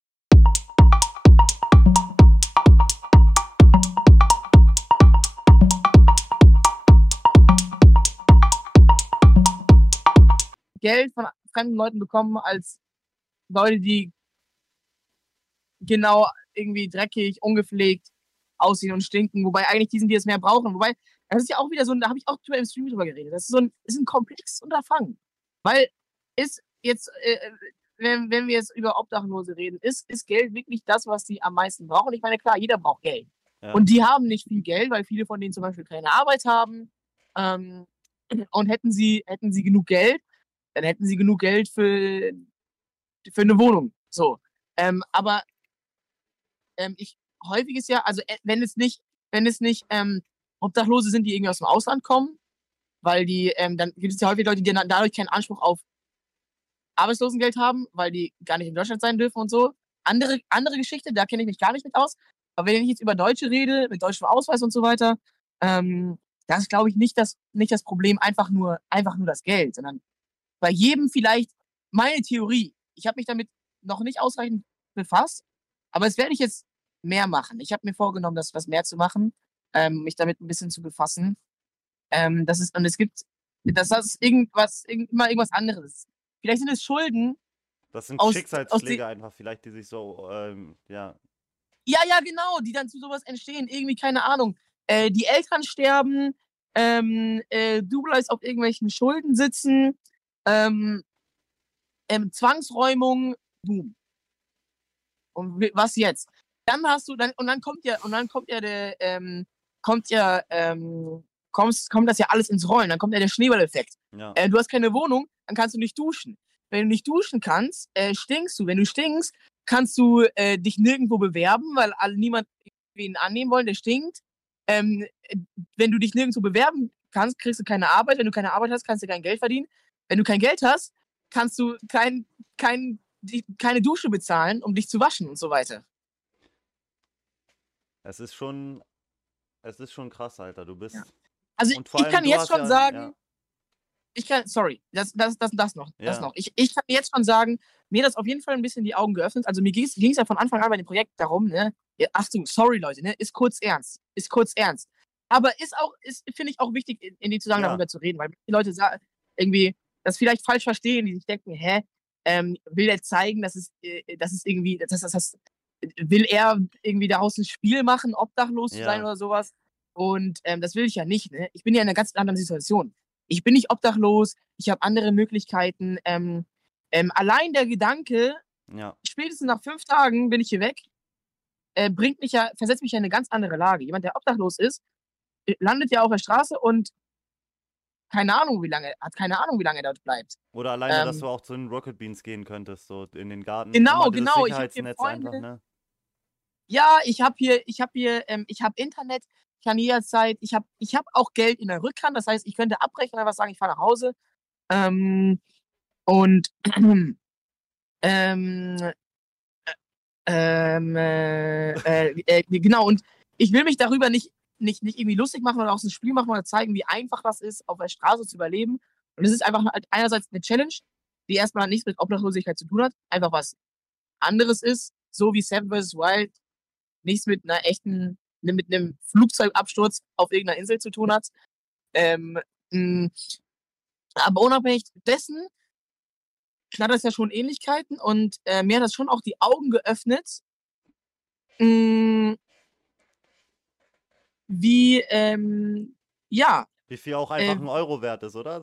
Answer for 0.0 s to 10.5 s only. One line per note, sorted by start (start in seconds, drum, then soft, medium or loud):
0.32 kick loud
0.46 low woodblock soft
0.55 closed hi-hat medium
0.78 kick loud
0.78 low woodblock medium
0.92 cowbell medium
1.02 closed hi-hat medium
1.02 low woodblock soft
1.25 kick loud
1.39 low woodblock medium
1.49 closed hi-hat medium
1.63 low woodblock soft
1.72 kick loud
1.72 cowbell medium
1.86 low conga medium
1.96 closed hi-hat medium
1.96 low woodblock medium
2.19 kick loud
2.19 low woodblock soft
2.43 closed hi-hat medium
2.57 cowbell medium
2.57 low woodblock medium
2.66 kick loud
2.80 low woodblock soft
2.90 closed hi-hat medium
3.13 kick loud
3.13 low woodblock medium
3.36 closed hi-hat medium
3.36 cowbell medium
3.36 low woodblock soft
3.60 kick loud
3.74 low conga medium
3.74 low woodblock medium
3.83 closed hi-hat medium
3.97 low woodblock soft
4.07 kick loud
4.21 cowbell medium
4.30 closed hi-hat medium
4.30 low woodblock medium
4.54 kick loud
4.54 low woodblock soft
4.77 closed hi-hat medium
4.91 low woodblock medium
5.00 kick loud
5.00 cowbell medium
5.14 low woodblock soft
5.24 closed hi-hat medium
5.47 kick loud
5.47 low woodblock medium
5.61 low conga medium
5.71 closed hi-hat medium
5.71 low woodblock soft
5.85 cowbell medium
5.94 kick loud
6.08 low woodblock medium
6.18 closed hi-hat medium
6.32 low woodblock soft
6.41 kick loud
6.65 closed hi-hat medium
6.65 cowbell medium
6.65 low woodblock medium
6.88 kick loud
6.88 low woodblock soft
7.11 closed hi-hat medium
7.25 low woodblock medium
7.35 kick loud
7.49 cowbell medium
7.49 low conga medium
7.49 low woodblock soft
7.58 closed hi-hat medium
7.82 kick loud
7.96 low woodblock soft
8.05 closed hi-hat medium
8.29 kick loud
8.29 low woodblock medium
8.43 cowbell medium
8.52 closed hi-hat medium
8.52 low woodblock soft
8.75 kick loud
8.89 low woodblock medium
8.99 closed hi-hat medium
9.13 low woodblock soft
9.22 kick loud
9.22 cowbell medium
9.36 low conga medium
9.46 closed hi-hat medium
9.46 low woodblock medium
9.69 kick loud
9.69 low woodblock soft
9.93 closed hi-hat medium
10.06 cowbell medium
10.06 low woodblock medium
10.16 kick loud
10.30 low woodblock soft
10.40 closed hi-hat medium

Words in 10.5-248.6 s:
Geld von fremden Leuten bekommen als Leute, die genau irgendwie dreckig, ungepflegt aussehen und stinken, wobei eigentlich die sind, die es mehr brauchen. Wobei, das ist ja auch wieder so, ein- da habe ich auch drüber im Stream drüber geredet. Das ist so ein, ist ein komplexes Unterfangen. Weil ist jetzt, äh, wenn, wenn wir jetzt über Obdachlose reden, ist, ist Geld wirklich das, was die am meisten brauchen? Ich meine, klar, jeder braucht Geld. Ja. Und die haben nicht viel Geld, weil viele von denen zum Beispiel keine Arbeit haben. Ähm, und hätten sie, hätten sie genug Geld, dann hätten sie genug Geld für, für eine Wohnung. So. Ähm, aber ähm, ich häufig ist ja, also äh, wenn es nicht, wenn es nicht ähm, Obdachlose sind, die irgendwie aus dem Ausland kommen, weil die, ähm, dann gibt es ja häufig Leute, die dann dadurch keinen Anspruch auf Arbeitslosengeld haben, weil die gar nicht in Deutschland sein dürfen und so. Andere, andere Geschichte, da kenne ich mich gar nicht mit aus. Aber wenn ich jetzt über Deutsche rede, mit deutschem Ausweis und so weiter, ähm, das ist, glaube ich, nicht das, nicht das Problem, einfach nur, einfach nur das Geld, sondern bei jedem vielleicht meine Theorie. Ich habe mich damit noch nicht ausreichend befasst, aber es werde ich jetzt mehr machen. Ich habe mir vorgenommen, das was mehr zu machen, ähm, mich damit ein bisschen zu befassen. Ähm, das ist, und es gibt, das ist irgendwas, irgend, immer irgendwas anderes. Vielleicht sind es Schulden. Das sind Aus- aus Schicksalsschläge den- einfach, vielleicht, die sich so, ähm, ja, Ja, ja, genau, die dann zu sowas entstehen. Irgendwie, keine Ahnung. Äh, die Eltern sterben, ähm, äh, du bleibst auf irgendwelchen Schulden sitzen, ähm, ähm, Zwangsräumung, boom. Und was jetzt? Dann hast du, dann, und dann kommt ja, und dann kommt ja der, ähm, kommt ja, ähm, kommst, kommt das ja alles ins Rollen, dann kommt ja der Schneeballeffekt. ja. Äh, du hast keine Wohnung, dann kannst du nicht duschen. Wenn du nicht duschen kannst, äh, stinkst du. Wenn du stinkst, kannst du äh, dich nirgendwo bewerben, weil alle, niemand wen annehmen wollen, der stinkt. Ähm, äh, wenn du dich nirgendwo bewerben kannst, kriegst du keine Arbeit. Wenn du keine Arbeit hast, kannst du kein Geld verdienen. Wenn du kein Geld hast, kannst du kein, kein, die, keine Dusche bezahlen, um dich zu waschen und so weiter. Es ist schon, es ist schon krass, Alter. Du bist, Ja. Also ich allem, kann jetzt schon ja- sagen, ja. Ich kann, sorry, das, das, das, das noch, das Ja. noch. Ich, ich kann jetzt schon sagen, mir hat das auf jeden Fall ein bisschen die Augen geöffnet. Also mir ging es ja von Anfang an bei dem Projekt darum, ne, Achtung, sorry Leute, ne, ist kurz ernst, ist kurz ernst. Aber ist auch, ist, finde ich auch wichtig, in, in die Zusammenhang Ja. darüber zu reden, weil die Leute sagen, irgendwie das vielleicht falsch verstehen, die sich denken, hä, ähm, will er zeigen, dass es, äh, dass es irgendwie, dass das, das, will er irgendwie daraus ein Spiel machen, obdachlos zu Ja. sein oder sowas? Und ähm, das will ich ja nicht. Ne? Ich bin ja in einer ganz anderen Situation. Ich bin nicht obdachlos, ich habe andere Möglichkeiten. Ähm, ähm, allein der Gedanke, ja, spätestens nach fünf Tagen bin ich hier weg, äh, bringt mich ja, versetzt mich ja in eine ganz andere Lage. Jemand, der obdachlos ist, äh, landet ja auf der Straße und keine Ahnung, wie lange, hat keine Ahnung, wie lange er dort bleibt. Oder alleine, dass Ähm, du auch zu den Rocket Beans gehen könntest, so in den Garten. Genau, genau, ich hab hier Freunde. einfach, ne? Ja, ich habe hier, ich habe hier, ähm, ich habe Internet, kann jederzeit, ich habe, ich habe auch Geld in der Rückhand, das heißt, ich könnte abbrechen und einfach sagen, ich fahre nach Hause. Ähm, und ähm, äh, ähm, äh, äh, äh, genau, und ich will mich darüber nicht, nicht, nicht irgendwie lustig machen oder aus dem Spiel machen oder zeigen, wie einfach das ist, auf der Straße zu überleben. Und es ist einfach halt einerseits eine Challenge, die erstmal nichts mit Obdachlosigkeit zu tun hat, einfach was anderes ist, so wie Seven vs. Wild nichts mit einer echten, mit einem Flugzeugabsturz auf irgendeiner Insel zu tun hat. Ähm, mh, aber unabhängig dessen hat das ja schon Ähnlichkeiten und äh, mir hat das schon auch die Augen geöffnet, mh, wie, ähm, ja, Wie viel auch einfach Ähm, ein Euro wert ist, oder?